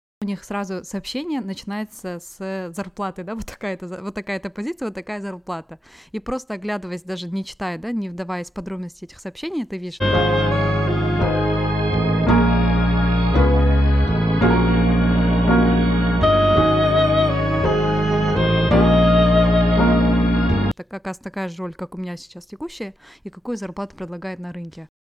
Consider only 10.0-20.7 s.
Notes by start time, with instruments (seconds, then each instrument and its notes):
Already playing: fingered electric bass G1, tonewheel organ F#3 C#4 G#4, grand piano G#3 C#4 D#4 F#4 G#4 A#4, alto saxophone C5
10.12 fingered electric bass G#1, grand piano G#2 G#3 C#4 F4 G#4 F5, tonewheel organ F3 G#3
10.51 alto saxophone C#5
10.88 alto saxophone F4
11.19 fingered electric bass G#1, grand piano G#2 G#3 C4 D#4 G#4 B4, tonewheel organ D#3 G#3 C4
11.25 alto saxophone G#4, grand piano C5
11.93 fingered electric bass A1
12.26 fingered electric bass A#1, grand piano A#2 A#3 C#4 F4 G#4 A#4, tonewheel organ G#3 A#3 C#4 G#4
13.34 fingered electric bass C#2, grand piano C#3 B3 C#4 F4 G#4 B4, tonewheel organ B3
14.07 fingered electric bass A1
14.41 fingered electric bass A#1, grand piano A#2 A#3 C#4 F4 F#4 G#4, tonewheel organ F#3 A#3
14.50 grand piano A#4
15.48 grand piano A#3 C#4 F4 F#4 A#4
16.21 fingered electric bass G1, alto saxophone D#5
16.55 fingered electric bass G#1, grand piano G#2 G#3 C#4 D#4 F#4 G#4, tonewheel organ D#3 G#3
17.29 alto saxophone C#5
17.63 fingered electric bass G#1, grand piano G#2 G#3 C4 D#4 F#4 G#4, tonewheel organ C4, alto saxophone G#4
18.36 fingered electric bass A1, alto saxophone C5
18.70 fingered electric bass A#1, grand piano A#2 G#3 A#3 C#4 F4 G4, tonewheel organ F3 A#3 C#4 G#4, alto saxophone D#5
18.80 grand piano G#4
19.77 grand piano G#3 A#3 C#4 F4 A#4
20.50 fingered electric bass G1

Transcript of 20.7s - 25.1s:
это как раз такая же роль, как у меня сейчас текущая, и какую зарплату предлагает на рынке.